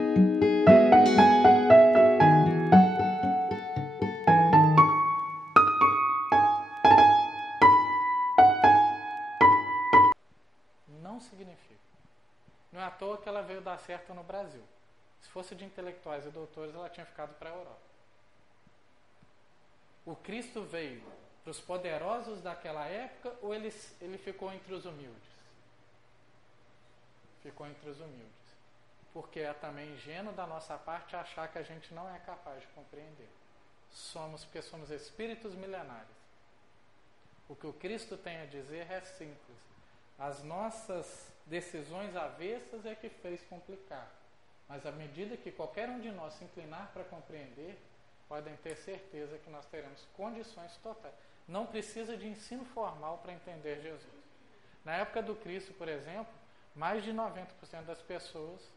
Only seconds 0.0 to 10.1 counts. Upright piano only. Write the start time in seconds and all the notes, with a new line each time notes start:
Already playing: F#5
0.67 E5
0.92 F#5
1.18 G#5
1.44 F#5
1.70 E5
1.95 E5
2.20 G#5
2.72 F#5
4.27 G#5
4.53 A5
4.77 C#6
5.56 D#6
5.81 C#6
6.32 G#5
6.85 G#5
6.91 A5
6.98 G#5
7.62 B5
8.38 F#5
8.64 G#5
9.41 B5
9.93 B5